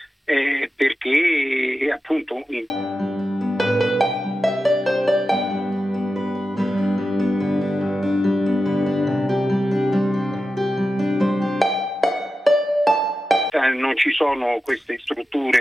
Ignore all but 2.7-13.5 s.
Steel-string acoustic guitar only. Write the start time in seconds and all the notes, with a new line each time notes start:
Already playing: G3 B3 D4
2.76 G2
2.99 G3
3.19 D4
3.41 B3
3.61 A2
3.81 B2
4.02 C3
4.24 G3
4.46 G4
4.68 D4
4.89 G4
5.09 G4
5.30 G2 G3 B3 D4 B4
5.51 G3
5.72 D4
5.94 B3
6.16 B4
6.35 D4
6.56 G2 G3 B3 D4 B4
6.78 D4
6.98 G3
7.20 B3
7.40 D3 B4
7.61 D4
7.81 G2
8.03 D4
8.24 G3
8.46 B3
8.65 D3 B4
8.86 D4
9.07 C3
9.29 G4
9.50 G3
9.71 D4
9.92 G3 C5
10.14 G4
10.33 C3
10.57 G4
10.77 G3
10.99 D4
11.20 G3 C5
11.42 G4